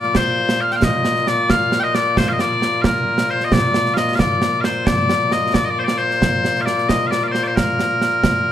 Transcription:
0.00 8.52 A#2 medium
0.00 8.52 A#3 medium
0.00 8.52 F4 medium
0.00 0.16 D5 medium
0.15 0.61 C5 medium
0.15 concert bass drum medium
0.15 snare medium
0.49 snare medium
0.61 0.72 F5 medium
0.71 0.76 G5 medium
0.71 snare soft
0.76 0.83 F5 medium
0.82 1.28 D#5 medium
0.82 concert bass drum medium
0.82 snare medium
1.05 snare medium
1.16 snare soft
1.27 1.50 D5 loud
1.27 snare medium
1.50 1.80 F5 loud
1.50 concert bass drum soft
1.50 snare medium
1.72 snare medium
1.80 1.95 D#5 loud
1.80 1.83 G5 loud
1.95 2.18 D5 loud
1.95 snare medium
2.17 2.29 C5 loud
2.17 concert bass drum medium
2.17 snare loud
2.29 2.33 F5 medium
2.33 2.40 D#5 medium
2.39 2.82 D5 loud
2.39 snare medium
2.62 snare medium
2.82 3.30 A#4 medium
2.82 2.85 F5 medium
2.82 concert bass drum medium
2.82 snare loud
3.18 snare medium
3.30 3.45 C5 medium
3.40 snare soft
3.45 3.53 D#5 medium
3.52 3.94 D5 loud
3.52 concert bass drum medium
3.52 snare medium
3.74 snare medium
3.86 snare soft
3.94 4.15 D#5 medium
3.94 3.97 F5 medium
3.94 snare medium
4.08 snare soft
4.15 4.20 F5 medium
4.15 concert bass drum medium
4.15 snare loud
4.20 4.61 D5 medium
4.42 snare medium
4.61 4.87 C5 medium
4.61 4.65 F5 medium
4.61 snare medium
4.87 5.32 D5 loud
4.87 concert bass drum medium
4.87 snare loud
5.09 snare medium
5.32 5.54 D#5 medium
5.32 snare medium
5.54 5.64 D5 medium
5.54 concert bass drum medium
5.54 snare loud
5.64 5.70 D#5 medium
5.70 5.79 D5 medium
5.79 5.84 C5 medium
5.84 5.98 D5 medium
5.84 snare medium
5.98 6.61 C5 medium
6.11 snare soft
6.22 concert bass drum medium
6.22 snare medium
6.45 snare medium
6.56 snare soft
6.61 6.65 F5 medium
6.65 6.89 D5 medium
6.65 snare medium
6.78 snare soft
6.89 7.07 D#5 medium
6.89 concert bass drum soft
6.89 snare medium
7.07 7.23 D5 medium
7.07 7.11 F5 medium
7.12 snare medium
7.23 7.28 F5 medium
7.28 7.32 D5 medium
7.32 7.44 C5 medium
7.32 snare medium
7.44 7.55 C5 medium
7.44 7.47 D5 medium
7.55 8.52 A#4 medium
7.55 concert bass drum medium
7.55 snare medium
7.79 snare medium
8.02 snare medium
8.24 concert bass drum medium
8.24 snare loud

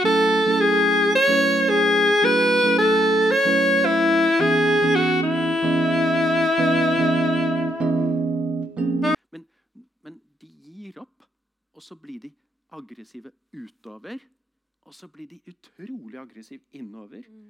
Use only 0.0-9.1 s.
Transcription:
0.04 0.39 F#3 medium
0.04 0.40 A3 medium
0.04 0.40 C#4 medium
0.04 0.40 E4 medium
0.04 0.62 A4 loud
0.04 0.40 A4 medium
0.46 1.15 F#3 medium
0.46 1.15 A3 medium
0.46 1.15 C#4 medium
0.46 1.16 E4 medium
0.46 1.16 G#4 medium
0.60 1.15 G#4 medium
1.15 1.71 C#5 loud
1.27 2.08 F#3 medium
1.27 2.09 A3 medium
1.27 2.09 C#4 medium
1.27 2.09 E4 medium
1.27 2.10 B4 medium
1.70 2.26 G#4 medium
2.22 2.57 F#3 medium
2.22 2.58 A3 medium
2.22 2.58 C#4 medium
2.22 2.58 E4 medium
2.22 2.58 F#4 medium
2.22 2.78 B4 loud
2.63 3.32 F#3 medium
2.63 3.32 A3 medium
2.63 3.33 C#4 medium
2.63 3.33 E4 medium
2.63 3.33 A4 medium
2.78 3.33 A4 medium
3.31 3.87 C#5 medium
3.45 4.26 F#3 medium
3.45 4.26 A3 medium
3.45 4.27 C#4 medium
3.45 4.27 E4 medium
3.45 4.27 B4 medium
3.85 4.42 E4 medium
4.39 4.75 E3 medium
4.39 4.75 B3 medium
4.39 4.76 C#4 medium
4.39 4.76 D#4 medium
4.39 4.97 G#4 medium
4.39 4.76 G#4 medium
4.82 5.50 E3 medium
4.82 5.51 B3 medium
4.82 5.51 C#4 medium
4.82 5.51 D#4 medium
4.82 5.51 G#4 medium
4.95 5.22 F#4 medium
5.23 8.18 E4 medium
5.63 6.44 E3 medium
5.63 6.44 B3 medium
5.63 6.44 C#4 medium
5.63 6.45 G#4 medium
5.63 6.44 D#5 medium
6.58 6.93 E3 medium
6.58 6.93 B3 medium
6.58 6.93 C#4 medium
6.58 6.94 B4 medium
6.58 6.93 D#5 medium
6.98 7.67 E3 medium
6.98 7.68 B3 medium
6.98 7.68 C#4 medium
6.98 7.68 G#4 medium
6.98 7.68 D#5 medium
7.80 8.61 E3 medium
7.80 8.61 B3 medium
7.80 8.61 C#4 medium
7.80 8.62 G#4 medium
7.80 8.62 D#5 medium
8.77 9.15 F3 medium
8.77 9.15 A#3 medium
8.77 9.15 C4 medium
8.77 9.15 C#4 medium
8.77 9.15 G#4 medium
9.03 9.15 D#4 medium

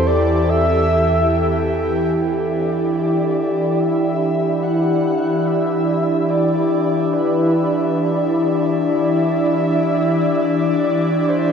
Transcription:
0.00 2.09 E2 medium
0.00 2.22 E3 medium
0.00 11.52 E3 medium
0.00 2.15 C4 medium
0.00 11.52 E4 medium
0.00 11.52 G4 medium
0.00 3.85 A4 medium
0.07 0.51 D5 medium
0.49 1.73 E5 loud
2.15 3.82 D5 loud
2.53 11.52 D4 medium
2.94 11.52 D5 medium
3.80 4.64 E5 loud
4.63 5.48 F#5 loud
5.46 6.31 E5 loud
6.30 7.14 D5 loud
7.13 8.39 B4 medium
8.80 10.46 E5 medium
10.45 11.30 D5 loud
11.28 11.52 C5 loud

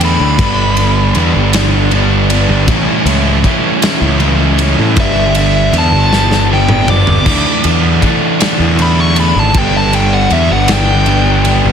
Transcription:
0.00 0.16 E2 medium
0.00 0.36 D3 medium
0.00 0.38 E3 medium
0.00 0.41 A3 medium
0.00 0.37 D4 medium
0.00 ride medium
0.05 1.52 B5 loud
0.20 0.38 D2 medium
0.39 1.11 G1 loud
0.39 1.15 G2 medium
0.39 1.14 D3 loud
0.39 0.81 G3 medium
0.39 0.79 B3 loud
0.39 kick loud
0.39 ride loud
0.43 0.77 D4 loud
0.77 1.17 B3 medium
0.77 1.18 D4 medium
0.77 ride medium
0.81 1.17 G3 medium
1.15 1.34 E2 medium
1.15 1.90 D3 loud
1.15 1.57 G3 medium
1.15 1.54 B3 medium
1.15 ride medium
1.19 1.53 D4 medium
1.35 2.45 G1 medium
1.53 1.93 B3 medium
1.53 1.94 D4 medium
1.53 snare loud
1.53 ride loud
1.57 1.92 G3 medium
1.91 2.66 D3 medium
1.91 2.33 G3 medium
1.91 2.31 B3 medium
1.91 2.29 D4 medium
1.91 ride medium
2.30 2.70 G3 medium
2.30 2.67 B3 medium
2.30 2.66 D4 medium
2.30 ride medium
2.49 2.67 G1 loud
2.67 2.86 A1 loud
2.67 3.44 A2 loud
2.67 3.44 E3 loud
2.67 3.07 G3 loud
2.67 3.10 A3 loud
2.67 3.08 C#4 loud
2.67 kick loud
2.67 ride loud
2.72 3.05 E4 loud
3.05 3.42 C#2 loud
3.05 3.44 G3 medium
3.05 3.47 C#4 medium
3.05 3.48 E4 medium
3.05 ride medium
3.11 3.46 A3 medium
3.44 4.20 E3 medium
3.44 3.82 G3 medium
3.44 3.85 A3 loud
3.44 3.83 C#4 medium
3.44 kick medium
3.44 ride medium
3.49 3.81 E4 medium
3.82 4.19 G3 medium
3.82 4.22 A3 medium
3.82 4.22 C#4 medium
3.82 4.23 E4 medium
3.82 snare loud
3.82 ride loud
4.01 4.74 C#2 medium
4.20 4.95 E3 medium
4.20 4.58 G3 medium
4.20 4.62 A3 medium
4.20 4.60 C#4 medium
4.20 ride medium
4.24 4.58 E4 medium
4.59 4.95 G3 medium
4.59 4.96 C#4 medium
4.59 4.95 E4 medium
4.59 ride medium
4.63 4.99 A3 medium
4.79 4.96 A2 medium
4.97 5.69 G1 loud
4.97 5.73 G2 loud
4.97 5.73 D3 medium
4.97 5.38 G3 loud
4.97 5.37 B3 loud
4.97 5.36 E5 medium
4.97 kick loud
4.97 ride loud
5.01 5.35 D4 loud
5.35 5.75 B3 medium
5.35 5.77 D4 medium
5.35 5.73 E5 medium
5.35 ride loud
5.40 5.74 G3 medium
5.73 5.91 E2 medium
5.73 6.48 D3 medium
5.73 6.14 G3 medium
5.73 6.12 B3 medium
5.73 ride medium
5.77 6.11 D4 medium
5.77 6.50 A5 medium
5.92 7.03 G1 medium
6.12 6.50 G3 medium
6.12 6.51 B3 medium
6.12 6.53 D4 medium
6.12 snare medium
6.31 snare medium
6.50 7.23 D3 medium
6.50 6.90 G3 medium
6.50 6.89 B3 medium
6.50 6.87 D4 medium
6.54 6.89 G5 medium
6.69 mid tom medium
6.88 7.25 G3 medium
6.88 7.25 B3 medium
6.88 7.29 D4 medium
6.88 8.37 D6 medium
6.88 mid tom loud
7.07 7.25 G1 medium
7.07 floor tom loud
7.26 7.44 D2 medium
7.26 8.01 D3 loud
7.26 7.66 E3 loud
7.26 7.65 A3 loud
7.26 7.63 D4 loud
7.26 kick loud
7.26 crash loud
7.64 8.00 E2 loud
7.64 8.03 E3 medium
7.64 8.04 A3 medium
7.64 8.06 D4 medium
7.64 ride medium
8.02 8.77 D3 medium
8.02 8.43 E3 medium
8.02 8.42 A3 medium
8.02 8.39 D4 medium
8.02 kick medium
8.02 ride medium
8.40 8.79 E3 medium
8.40 8.81 A3 medium
8.40 8.81 D4 medium
8.40 snare loud
8.40 ride loud
8.60 9.32 E2 medium
8.78 9.52 D3 medium
8.78 9.19 E3 medium
8.78 9.18 A3 medium
8.78 9.15 D4 medium
8.78 9.00 B5 loud
8.78 ride medium
9.00 9.17 C#6 medium
9.16 9.54 E3 medium
9.16 9.57 A3 medium
9.16 9.52 D4 medium
9.16 9.39 B5 medium
9.16 ride medium
9.36 9.54 G#1 medium
9.36 9.58 A5 medium
9.54 10.27 G1 loud
9.54 10.30 G2 medium
9.54 10.30 D3 loud
9.54 9.96 G3 loud
9.54 9.94 B3 loud
9.54 9.91 D4 loud
9.54 kick loud
9.54 ride loud
9.58 9.75 G5 medium
9.77 9.94 A5 loud
9.93 10.32 G3 medium
9.93 10.32 B3 medium
9.93 10.34 D4 medium
9.93 10.12 G5 loud
9.93 ride medium
10.14 10.33 F#5 loud
10.30 10.49 E2 medium
10.30 11.06 D3 medium
10.30 10.71 G3 medium
10.30 10.70 B3 medium
10.30 10.50 E5 loud
10.30 ride medium
10.35 10.68 D4 medium
10.50 11.60 G1 medium
10.50 10.72 F#5 loud
10.68 11.08 B3 medium
10.68 11.09 D4 medium
10.68 11.72 G5 loud
10.68 snare loud
10.68 ride loud
10.73 11.07 G3 medium
11.06 11.72 D3 medium
11.06 11.47 G3 medium
11.06 11.46 B3 medium
11.06 ride medium
11.11 11.44 D4 medium
11.45 11.72 G3 medium
11.45 11.72 B3 medium
11.45 11.72 D4 medium
11.45 ride medium
11.65 11.72 G1 medium

